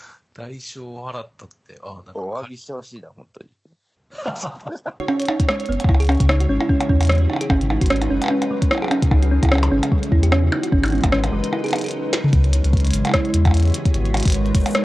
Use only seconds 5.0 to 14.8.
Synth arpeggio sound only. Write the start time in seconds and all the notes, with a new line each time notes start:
5.08 C#4
5.20 C#5
5.29 D#4
5.49 G#3
5.69 B3
5.89 E4
6.00 G#4
6.09 C#4
6.20 C#3
6.29 D#4
6.40 F#4
6.49 C#4
6.61 E4
6.69 C#4
6.90 C#4
7.10 G3
7.30 D#4
7.41 G#4
7.50 C#4
7.61 C#3
7.70 D#4
7.81 F#4
7.90 C#4
8.01 D#4
8.10 C#4
8.30 C#4
8.51 G#3
8.71 E4
8.82 G#4
8.91 C#4
9.02 C#3
9.11 D#4
9.22 F#4
9.31 C#4
9.42 E4
9.51 C#4
9.71 C#4
9.92 G3
10.12 E4
10.23 G4
10.32 C#4
10.43 C#3
10.52 D#4
10.63 F#4
10.72 C#4
10.83 D#4
10.92 C#4
11.12 C#4
11.33 G#3
11.53 E4
11.64 G#4
11.73 G#4
11.84 G#4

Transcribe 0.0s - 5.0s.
代償を払ったって、あ、なんか、お詫本びしてほしいな、本当に。